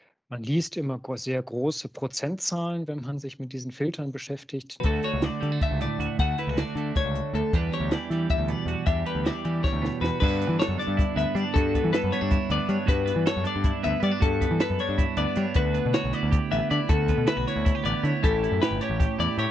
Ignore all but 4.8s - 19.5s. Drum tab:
CC |-------|-------|-------|-------|
HH |xxxxxxx|xxxxxxx|xxxxxxx|xxxx---|
SD |--o----|-oo-o--|--oo---|--o-ooo|
BD |o---o--|o---o--|o---o--|o---o--|

CC |x------|-------|-------|-------|
HH |-xxxxxx|xxxxxxx|xxxxxxx|xxxxxxx|
SD |--oo---|--oo---|-oo--o-|--o---o|
BD |o---o--|oo--o--|o---o--|oo--o--|

CC |-------|-------|-------|
HH |xxxxxxx|xxxxxxx|xxxxxxx|
SD |--o--o-|--oo---|--oooo-|
BD |o---o--|oo--o--|o---o--|